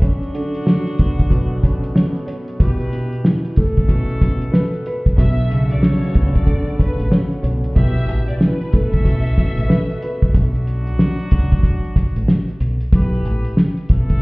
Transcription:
0.02 F#3 C#4 D4 F#4, kick, closed hi-hat
0.23 closed hi-hat
0.34 D3, closed hi-hat
0.54 closed hi-hat
0.66 F#3, snare
0.87 closed hi-hat
0.98 B3, kick, closed hi-hat
1.19 kick, closed hi-hat
1.30 B2, kick, closed hi-hat
1.63 C#4, kick, closed hi-hat
1.84 closed hi-hat
1.95 C#5, snare
2.16 closed hi-hat
2.26 C#5, closed hi-hat
2.48 closed hi-hat
2.59 B2 E4 G4 B4, kick, closed hi-hat
2.81 closed hi-hat
2.93 B2, closed hi-hat
3.12 closed hi-hat
3.24 E3, snare
3.45 closed hi-hat
3.56 A3 C#4 E4 A4, kick, closed hi-hat
3.77 kick, closed hi-hat
3.88 B2, kick, closed hi-hat
4.10 closed hi-hat
4.21 B2, kick, snare, closed hi-hat
4.42 closed hi-hat
4.52 B4, snare
4.74 closed hi-hat
4.86 B4, closed hi-hat
5.06 kick, closed hi-hat
5.18 B1 B2 D4 F#4 A4 E5, kick, closed hi-hat
5.39 closed hi-hat
5.50 C#3, closed hi-hat
5.70 D5, closed hi-hat
5.82 F#3 C#5, snare
6.03 closed hi-hat
6.14 C#2 B3, kick, closed hi-hat
6.35 D5, kick, closed hi-hat
6.46 D3, kick, closed hi-hat
6.68 closed hi-hat
6.79 C#4 B4, kick, closed hi-hat
7.00 A1, closed hi-hat
7.11 C#5, snare
7.32 closed hi-hat
7.42 B1 C#5, closed hi-hat
7.64 closed hi-hat
7.75 B1 B2 B3 E4 G4 E5, kick, closed hi-hat
7.97 closed hi-hat
8.08 A1 B2, closed hi-hat
8.28 D5, closed hi-hat
8.40 E3 B4, snare
8.61 closed hi-hat
8.70 B1 A3 C#4 E4 A4, kick, closed hi-hat
8.93 E5, kick, closed hi-hat
9.05 B2, kick, closed hi-hat
9.26 closed hi-hat
9.38 B2, kick, snare, closed hi-hat
9.58 A1, closed hi-hat
9.68 B4, snare
9.90 closed hi-hat
10.02 B4, closed hi-hat
10.22 kick, closed hi-hat
10.34 B1 F#3 D4 F#4, kick, closed hi-hat
10.55 closed hi-hat
10.67 closed hi-hat
10.87 closed hi-hat
10.99 snare
11.19 closed hi-hat
11.31 C#2, kick, closed hi-hat
11.52 kick, closed hi-hat
11.63 kick, closed hi-hat
11.84 closed hi-hat
11.96 kick, closed hi-hat
12.16 A1, closed hi-hat
12.28 snare
12.48 closed hi-hat
12.60 B1, closed hi-hat
12.81 closed hi-hat
12.93 B1 E4 G4 B4, kick, closed hi-hat
13.13 closed hi-hat
13.25 A1, closed hi-hat
13.45 closed hi-hat
13.57 snare
13.77 closed hi-hat
13.89 B1 C#4 E4 A4, kick, closed hi-hat
14.10 kick, closed hi-hat

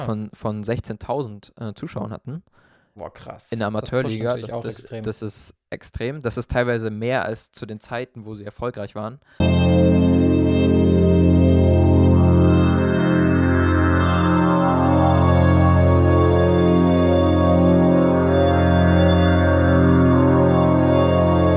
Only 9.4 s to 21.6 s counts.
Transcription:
Already playing: F2 C3 F3 G#3 D#4 C5
13.37 F5
13.66 C#5

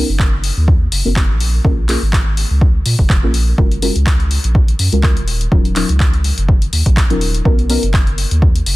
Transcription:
0.09 F#1
0.20 kick, clap
0.44 open hi-hat
0.57 D#2
0.68 kick
0.92 F#1, open hi-hat
1.05 F#1 B3 C#4 D#4 F#4 A#4
1.16 B3 C#4 D#4 F#4 A#4, kick, clap
1.30 A#1
1.40 open hi-hat
1.64 A#1 A#3 C#4 F4 G#4 A#4, kick
1.88 A#3 C#4 F4 G#4 A#4, clap, open hi-hat
2.02 G#1
2.13 kick, clap
2.37 open hi-hat
2.50 C#2
2.61 kick
2.86 A#2, open hi-hat
2.99 F1, kick
3.10 kick, clap
3.23 A#1 A#3 C#4 F4 G#4 A#4
3.34 open hi-hat
3.58 F#1 G#3 C#4 F4 F#4 A#4, kick
3.72 closed hi-hat
3.82 G#3 C#4 F4 F#4 A#4, open hi-hat
3.96 C#2, closed hi-hat
4.07 kick, clap
4.20 closed hi-hat
4.31 open hi-hat
4.44 A#1, closed hi-hat
4.55 kick
4.68 closed hi-hat
4.79 F#2, open hi-hat
4.92 C#2 G#3 C#4 F4 F#4 A#4, closed hi-hat
5.03 G#3 C#4 F4 F#4 A#4, kick, clap
5.17 D#1, closed hi-hat
5.28 open hi-hat
5.41 closed hi-hat
5.51 D#1 F#3 C#4 D#4 F4 A#4, kick
5.65 closed hi-hat
5.76 F#3 C#4 D#4 F4 A#4, clap, open hi-hat
5.89 C#2, closed hi-hat
6.00 kick, clap
6.14 closed hi-hat
6.24 open hi-hat
6.38 F#1, closed hi-hat
6.49 kick
6.62 closed hi-hat
6.73 D#2, open hi-hat
6.86 A#1, kick, closed hi-hat
6.97 kick, clap
7.10 D#1 F#3 C#4 D#4 F4 A#4, closed hi-hat
7.21 open hi-hat
7.35 closed hi-hat
7.45 B1 B3 C#4 D#4 F#4 A#4, kick
7.59 closed hi-hat
7.69 B3 C#4 D#4 F#4 A#4, open hi-hat
7.83 F#1, closed hi-hat
7.94 kick, clap
8.07 closed hi-hat
8.18 open hi-hat
8.31 D#2, closed hi-hat
8.42 kick
8.56 closed hi-hat
8.66 F#1, open hi-hat

